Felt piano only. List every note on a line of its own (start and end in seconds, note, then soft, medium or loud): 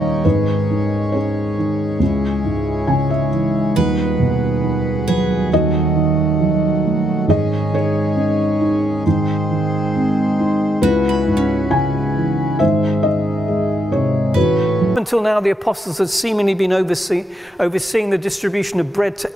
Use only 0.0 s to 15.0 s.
0.00 0.20 D#1 medium
0.00 0.21 D#2 medium
0.00 0.21 A#2 medium
0.00 0.22 D#3 medium
0.00 0.24 G3 medium
0.00 0.27 C#5 medium
0.00 0.27 D#5 loud
0.00 0.26 F5 medium
0.25 1.97 G#1 medium
0.25 1.97 G#2 medium
0.25 1.97 D#4 medium
0.25 1.15 B4 medium
0.71 1.57 D#3 medium
1.12 1.98 C#4 medium
1.12 3.29 G#4 medium
1.12 3.28 C#5 medium
1.59 2.00 D#3 medium
2.00 3.72 C#2 medium
2.45 3.72 G#2 medium
2.87 3.73 C#3 medium
2.87 3.08 G#5 medium
3.10 3.72 E5 medium
3.30 3.74 E3 medium
3.76 5.48 D#1 medium
3.76 5.48 D#2 medium
4.19 5.48 B2 medium
4.63 5.49 D#3 medium
5.08 5.51 F#3 medium
5.08 5.53 B4 medium
5.52 7.25 D#1 medium
5.52 7.25 D#2 medium
5.52 7.26 F#4 medium
5.52 7.28 D#5 loud
5.96 7.25 D#3 medium
6.41 7.26 F#3 medium
6.85 7.28 A3 medium
7.28 9.01 G#1 medium
7.28 9.01 G#2 medium
7.28 7.73 G#4 medium
7.28 7.75 D#5 loud
7.73 9.01 D#3 medium
7.73 9.02 G#4 medium
7.73 9.02 C#5 medium
8.15 9.02 C#4 medium
8.60 9.04 D#4 medium
9.06 10.79 G#1 medium
9.06 10.79 G#2 medium
9.51 10.79 D#3 medium
9.95 10.80 C4 medium
10.39 10.82 D#4 medium
10.82 12.55 C#2 medium
10.82 12.56 E4 medium
10.82 11.74 B4 medium
11.27 12.56 G#2 medium
11.71 12.57 C#3 medium
11.71 12.62 G#5 medium
12.15 12.58 E3 medium
12.59 14.33 G#1 medium
12.59 14.32 G#2 medium
12.59 14.32 C5 medium
12.59 13.05 E5 medium
13.03 14.32 D#3 medium
13.03 13.87 D#5 medium
13.48 14.33 G#3 medium
13.92 14.34 C3 medium
13.92 14.37 C#5 medium
14.34 14.96 A1 medium
14.34 14.96 A2 medium
14.34 14.96 F#4 medium
14.34 14.96 B4 medium
14.81 14.96 F#3 medium